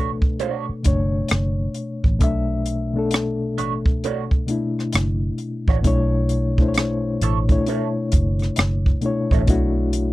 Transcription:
Already playing: fingered electric bass A1, reed electric piano B2 A3 D4 A4 B4 D5
0.22 kick
0.40 clean electric guitar G#3 D4 F#4 C#5, closed hi-hat
0.51 clean electric guitar A3
0.69 muted fingered electric bass stroke
0.83 fingered electric bass F#1, reed electric piano B2 A3 D4, kick, closed hi-hat
0.87 reed electric piano C#5
1.28 fingered electric bass F#1, cross-stick, closed hi-hat
1.74 closed hi-hat
2.04 fingered electric bass A1, kick
2.19 fingered electric bass B1, reed electric piano B2 A3 D4, kick, closed hi-hat
2.24 reed electric piano E5
2.66 closed hi-hat
2.94 reed electric piano B2 A3 D4
2.98 reed electric piano A4
3.11 cross-stick, closed hi-hat
3.58 fingered electric bass A1, clean electric guitar A3 D4 F#4 C#5, closed hi-hat
3.86 kick
4.04 clean electric guitar A3 D4 F#4 C#5, closed hi-hat
4.31 kick
4.46 reed electric piano B2 A3 D4, closed hi-hat
4.51 reed electric piano E4
4.79 cross-stick
4.92 fingered electric bass F#1, cross-stick, closed hi-hat
5.38 closed hi-hat
5.68 fingered electric bass A1, clean electric guitar A3 D4 F#4 C#5, kick
5.82 fingered electric bass B1, reed electric piano B2 A3 D4 E4, kick, closed hi-hat
5.87 reed electric piano C#5
6.29 closed hi-hat
6.57 reed electric piano B2 A3 D4 E4, kick
6.62 reed electric piano C5
6.68 reed electric piano C#5
6.74 cross-stick, closed hi-hat
7.21 fingered electric bass A1, clean electric guitar D4 E4 A4 C#5, closed hi-hat
7.48 reed electric piano B2 A3 D4 E4, kick, closed hi-hat
7.52 reed electric piano C#5
7.67 clean electric guitar D4 E4 A4 C#5, closed hi-hat
8.12 fingered electric bass F#1, kick, closed hi-hat
8.39 cross-stick, closed hi-hat
8.56 fingered electric bass F#1, cross-stick, closed hi-hat
8.86 kick
9.01 reed electric piano B2 A3 D4 E4, closed hi-hat
9.06 reed electric piano C#5
9.31 fingered electric bass A1, clean electric guitar D4 E4 A4 C#5, kick, closed hi-hat
9.46 fingered electric bass B1, reed electric piano B2 A3 D4 E4, kick, closed hi-hat
9.50 reed electric piano F#4
9.93 closed hi-hat

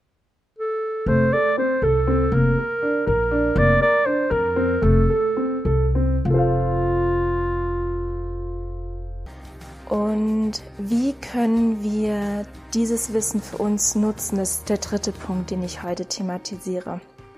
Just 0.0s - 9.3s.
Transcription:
0.58 clarinet A4
1.06 upright bass F1, grand piano A3, clarinet C5
1.33 grand piano A4, clarinet D5
1.58 grand piano C4, clarinet C5
1.82 upright bass C2, grand piano A4, clarinet A4
2.07 grand piano C4
2.32 upright bass F1, grand piano A#3, clarinet A#4
2.58 grand piano A#4
2.82 grand piano D4
3.06 upright bass A#1, grand piano A#4, clarinet A#4
3.31 grand piano D4
3.55 upright bass F1, grand piano A#3, clarinet D5
3.81 grand piano A#4, clarinet D5
4.06 grand piano D4, clarinet C5
4.30 upright bass F2, grand piano A#4, clarinet A#4
4.56 grand piano C4
4.82 upright bass F1, grand piano A3, clarinet A4
5.10 grand piano A4
5.37 grand piano C4
5.65 upright bass C2, grand piano A4
5.95 grand piano C4
6.25 upright bass F1, grand piano F4, clarinet F4
6.30 grand piano A4 C5
6.38 grand piano F5

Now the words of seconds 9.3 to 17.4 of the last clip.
Und wie können wir dieses Wissen für uns nutzen? Das ist der dritte Punkt, den ich heute thematisiere.